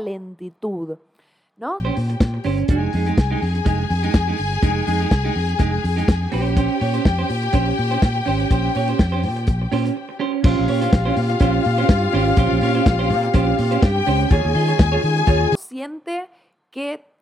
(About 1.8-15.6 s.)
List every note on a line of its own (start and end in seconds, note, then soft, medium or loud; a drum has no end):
1.80 2.41 G4 medium
1.80 2.41 G5 medium
1.85 1.95 C#4 medium
1.85 1.95 G4 medium
1.85 1.96 C5 medium
1.96 2.14 A#2 loud
1.96 muted clean electric guitar stroke soft
1.96 open hi-hat medium
2.10 muted clean electric guitar stroke soft
2.10 closed hi-hat medium
2.20 2.38 A#2 medium
2.20 muted clean electric guitar stroke soft
2.20 kick loud
2.20 snare loud
2.20 closed hi-hat medium
2.34 muted clean electric guitar stroke soft
2.44 2.62 G1 medium
2.44 2.65 C#4 medium
2.44 2.58 G4 medium
2.44 2.57 C5 medium
2.44 open hi-hat medium
2.58 muted clean electric guitar stroke soft
2.58 closed hi-hat soft
2.68 2.86 F1 loud
2.68 2.89 G#3 medium
2.68 2.90 D#4 medium
2.68 2.90 G4 medium
2.68 6.29 G#4 medium
2.68 6.28 G#5 medium
2.68 kick loud
2.68 closed hi-hat medium
2.93 3.11 F2 medium
2.93 3.07 G#3 medium
2.93 3.06 D#4 medium
2.93 3.06 G#4 medium
2.93 open hi-hat medium
3.06 3.16 G#3 medium
3.06 3.17 D#4 medium
3.06 3.17 G4 medium
3.06 closed hi-hat soft
3.17 3.35 C2 medium
3.17 muted clean electric guitar stroke soft
3.17 kick loud
3.17 snare loud
3.17 closed hi-hat medium
3.31 3.40 G#3 medium
3.31 3.41 D#4 medium
3.31 3.42 G4 medium
3.41 3.59 F2 medium
3.41 muted clean electric guitar stroke soft
3.41 open hi-hat medium
3.54 muted clean electric guitar stroke soft
3.54 closed hi-hat soft
3.65 3.83 F1 medium
3.65 3.85 G#3 medium
3.65 3.79 D#4 medium
3.65 3.78 G4 medium
3.65 kick loud
3.65 closed hi-hat medium
3.79 muted clean electric guitar stroke medium
3.90 4.07 F2 loud
3.90 muted clean electric guitar stroke soft
3.90 open hi-hat medium
4.03 4.13 G#3 soft
4.03 4.14 D#4 medium
4.03 4.14 G4 medium
4.03 closed hi-hat medium
4.14 4.32 F2 medium
4.14 muted clean electric guitar stroke soft
4.14 kick loud
4.14 snare loud
4.14 closed hi-hat medium
4.28 4.37 G#3 medium
4.28 4.38 D#4 medium
4.28 4.38 G4 medium
4.38 4.56 G1 medium
4.38 muted clean electric guitar stroke soft
4.38 open hi-hat medium
4.52 muted clean electric guitar stroke soft
4.52 closed hi-hat soft
4.62 4.80 F1 loud
4.62 4.83 G#3 medium
4.62 4.83 D#4 medium
4.62 4.84 G4 medium
4.62 kick loud
4.62 closed hi-hat medium
4.87 5.05 F2 medium
4.87 5.01 G#3 medium
4.87 5.00 D#4 medium
4.87 5.00 G#4 medium
4.87 open hi-hat medium
5.00 5.09 G#3 medium
5.00 5.10 D#4 medium
5.00 5.10 G4 medium
5.00 closed hi-hat soft
5.10 5.29 C2 medium
5.10 muted clean electric guitar stroke soft
5.10 kick medium
5.10 snare loud
5.10 closed hi-hat soft
5.24 5.34 G#3 medium
5.24 5.35 D#4 medium
5.24 5.35 G4 medium
5.35 5.53 F2 medium
5.35 muted clean electric guitar stroke soft
5.35 open hi-hat medium
5.49 muted clean electric guitar stroke soft
5.49 closed hi-hat soft
5.59 5.77 F1 medium
5.59 5.79 G#3 medium
5.59 5.72 D#4 medium
5.59 5.71 G4 medium
5.59 kick loud
5.59 closed hi-hat medium
5.73 muted clean electric guitar stroke soft
5.83 6.01 F2 medium
5.83 muted clean electric guitar stroke soft
5.83 open hi-hat medium
5.96 6.06 G#3 medium
5.96 6.07 D#4 medium
5.96 6.07 G4 medium
5.96 closed hi-hat medium
6.07 6.26 F2 loud
6.07 muted clean electric guitar stroke soft
6.07 kick loud
6.07 snare loud
6.07 closed hi-hat medium
6.21 muted clean electric guitar stroke soft
6.32 6.67 A#1 medium
6.32 6.53 C#4 medium
6.32 10.16 G4 medium
6.32 6.45 G4 medium
6.32 6.44 C5 medium
6.32 10.16 G5 medium
6.32 open hi-hat medium
6.45 muted clean electric guitar stroke medium
6.45 closed hi-hat soft
6.56 6.76 C#4 medium
6.56 6.77 G4 medium
6.56 6.77 C5 medium
6.56 kick loud
6.56 closed hi-hat medium
6.80 6.98 A#2 medium
6.80 6.94 C#4 medium
6.80 6.93 G4 medium
6.80 6.93 C#5 medium
6.80 open hi-hat medium
6.94 7.04 C#4 medium
6.94 7.04 G4 medium
6.94 7.05 C5 medium
6.94 closed hi-hat soft
7.05 7.23 F2 loud
7.05 muted clean electric guitar stroke soft
7.05 kick loud
7.05 snare loud
7.05 closed hi-hat soft
7.19 7.28 C#4 medium
7.19 7.29 G4 medium
7.19 7.29 C5 medium
7.29 7.47 A#2 loud
7.29 muted clean electric guitar stroke soft
7.29 open hi-hat medium
7.43 muted clean electric guitar stroke soft
7.43 closed hi-hat soft
7.53 7.71 A#1 loud
7.53 7.73 C#4 medium
7.53 7.67 G4 medium
7.53 7.66 C5 medium
7.53 kick loud
7.53 closed hi-hat medium
7.67 muted clean electric guitar stroke soft
7.78 7.96 A#2 loud
7.78 muted clean electric guitar stroke soft
7.78 open hi-hat medium
7.91 8.00 C#4 soft
7.91 8.01 G4 medium
7.91 8.02 C5 medium
7.91 closed hi-hat medium
8.01 8.20 A#2 medium
8.01 muted clean electric guitar stroke soft
8.01 kick loud
8.01 snare loud
8.01 closed hi-hat medium
8.15 muted clean electric guitar stroke soft
8.26 8.44 G#1 medium
8.26 8.46 C#4 medium
8.26 8.40 G4 medium
8.26 8.38 C5 medium
8.26 open hi-hat medium
8.40 muted clean electric guitar stroke soft
8.40 closed hi-hat soft
8.50 8.68 A#1 loud
8.50 8.70 C#4 medium
8.50 8.71 G4 medium
8.50 8.71 C5 medium
8.50 kick loud
8.50 closed hi-hat medium
8.75 8.93 A#2 medium
8.75 8.89 C#4 medium
8.75 8.88 G4 medium
8.75 8.88 C#5 medium
8.75 open hi-hat medium
8.88 8.98 C#4 medium
8.88 8.99 G4 medium
8.88 8.99 C5 medium
8.88 closed hi-hat medium
8.99 9.25 F2 medium
8.99 muted clean electric guitar stroke soft
8.99 kick medium
8.99 snare loud
8.99 closed hi-hat medium
9.12 9.22 C#4 medium
9.12 9.23 G4 medium
9.12 9.23 C5 medium
9.23 9.50 A#2 medium
9.23 muted clean electric guitar stroke soft
9.23 open hi-hat medium
9.36 muted clean electric guitar stroke soft
9.36 closed hi-hat soft
9.47 9.65 A#1 loud
9.47 kick loud
9.47 closed hi-hat medium
9.62 muted clean electric guitar stroke soft
9.72 9.89 A#2 loud
9.72 9.92 C#4 medium
9.72 9.85 G4 medium
9.72 9.84 C5 loud
9.72 open hi-hat medium
9.85 muted clean electric guitar stroke soft
9.85 closed hi-hat medium
9.95 muted clean electric guitar stroke soft
10.09 muted clean electric guitar stroke soft
10.19 10.40 C#4 medium
10.19 10.33 G4 medium
10.19 10.32 C5 medium
10.33 muted clean electric guitar stroke soft
10.44 10.54 A#1 loud
10.44 15.55 C#3 medium
10.44 14.27 C4 medium
10.44 10.64 C#4 medium
10.44 13.79 F4 medium
10.44 14.27 G4 medium
10.44 10.64 G4 medium
10.44 10.65 C5 medium
10.44 13.79 F5 medium
10.44 kick loud
10.44 crash loud
10.59 10.66 A#1 loud
10.68 10.86 A#2 loud
10.68 10.82 C#4 medium
10.68 10.81 G4 medium
10.68 10.81 C#5 medium
10.68 open hi-hat medium
10.81 10.91 C#4 medium
10.81 10.91 G4 medium
10.81 10.92 C5 medium
10.81 closed hi-hat medium
10.92 11.10 A#1 loud
10.92 muted clean electric guitar stroke soft
10.92 kick loud
10.92 snare loud
10.92 closed hi-hat medium
11.05 11.15 C#4 medium
11.05 11.16 G4 medium
11.05 11.17 C5 medium
11.17 11.34 A#2 loud
11.17 muted clean electric guitar stroke soft
11.17 open hi-hat medium
11.29 muted clean electric guitar stroke soft
11.29 closed hi-hat medium
11.40 11.58 A#1 loud
11.40 11.61 C#4 medium
11.40 11.55 G4 medium
11.40 11.53 C5 loud
11.40 kick loud
11.40 closed hi-hat medium
11.54 muted clean electric guitar stroke medium
11.65 11.83 A#2 loud
11.65 muted clean electric guitar stroke soft
11.65 open hi-hat medium
11.78 11.88 C#4 medium
11.78 11.88 G4 medium
11.78 11.89 C5 medium
11.78 closed hi-hat medium
11.89 12.06 G2 loud
11.89 muted clean electric guitar stroke soft
11.89 kick loud
11.89 snare loud
11.89 closed hi-hat medium
12.03 muted clean electric guitar stroke soft
12.12 12.31 G#1 medium
12.12 12.33 C#4 medium
12.12 12.27 G4 medium
12.12 12.26 C5 loud
12.12 open hi-hat medium
12.27 muted clean electric guitar stroke soft
12.27 closed hi-hat soft
12.37 12.47 A#1 loud
12.37 12.58 C#4 medium
12.37 12.58 G4 loud
12.37 12.58 C5 loud
12.37 kick loud
12.37 closed hi-hat medium
12.51 12.59 A#1 loud
12.61 12.79 A#2 loud
12.61 12.76 C#4 medium
12.61 12.75 G4 medium
12.61 12.74 C#5 medium
12.61 open hi-hat medium
12.75 12.85 C#4 medium
12.75 12.85 G4 medium
12.75 12.86 C5 medium
12.75 closed hi-hat medium
12.86 13.12 A#1 medium
12.86 muted clean electric guitar stroke medium
12.86 kick loud
12.86 snare loud
12.86 closed hi-hat medium
12.99 13.09 C#4 medium
12.99 13.10 G4 medium
12.99 13.10 C5 medium
13.10 13.27 A#2 loud
13.10 muted clean electric guitar stroke medium
13.10 open hi-hat medium
13.23 muted clean electric guitar stroke soft
13.23 closed hi-hat soft
13.34 13.52 A#1 loud
13.34 13.54 C#4 medium
13.34 13.47 G4 medium
13.34 13.46 C5 medium
13.34 kick loud
13.34 closed hi-hat medium
13.47 muted clean electric guitar stroke soft
13.58 13.76 A#2 loud
13.58 muted clean electric guitar stroke soft
13.58 open hi-hat medium
13.71 13.81 C#4 medium
13.71 13.82 G4 medium
13.71 13.82 C5 medium
13.71 closed hi-hat medium
13.82 14.00 G2 loud
13.82 14.30 G4 medium
13.82 14.30 G5 loud
13.82 muted clean electric guitar stroke soft
13.82 kick loud
13.82 snare loud
13.82 closed hi-hat medium
13.96 muted clean electric guitar stroke soft
14.06 14.24 C#2 medium
14.06 14.27 C#4 medium
14.06 14.21 G4 medium
14.06 14.20 C5 medium
14.06 open hi-hat medium
14.21 muted clean electric guitar stroke medium
14.21 closed hi-hat soft
14.31 14.41 D#2 loud
14.31 15.55 G#3 medium
14.31 14.51 F4 medium
14.31 15.55 F4 medium
14.31 15.55 G#4 medium
14.31 14.51 G#4 loud
14.31 14.52 C#5 loud
14.31 15.55 G#5 loud
14.31 kick loud
14.31 closed hi-hat medium
14.45 14.52 D#2 loud
14.55 14.72 D#3 loud
14.55 14.69 F4 medium
14.55 14.68 G#4 medium
14.55 14.68 D#5 medium
14.55 open hi-hat medium
14.68 14.78 F4 medium
14.68 14.78 G#4 medium
14.68 14.79 C#5 medium
14.68 closed hi-hat medium
14.79 14.97 D#2 loud
14.79 muted clean electric guitar stroke soft
14.79 kick loud
14.79 snare loud
14.79 closed hi-hat medium
14.92 15.02 F4 medium
14.92 15.02 G#4 medium
14.92 15.03 C#5 medium
15.03 15.21 D#3 loud
15.03 muted clean electric guitar stroke soft
15.03 open hi-hat medium
15.16 muted clean electric guitar stroke soft
15.16 closed hi-hat soft
15.26 15.45 D#2 loud
15.26 15.47 F4 medium
15.26 15.41 G#4 medium
15.26 15.39 C#5 medium
15.26 kick loud
15.26 closed hi-hat medium
15.41 muted clean electric guitar stroke soft
15.51 15.55 D#3 loud
15.51 muted clean electric guitar stroke soft
15.51 open hi-hat medium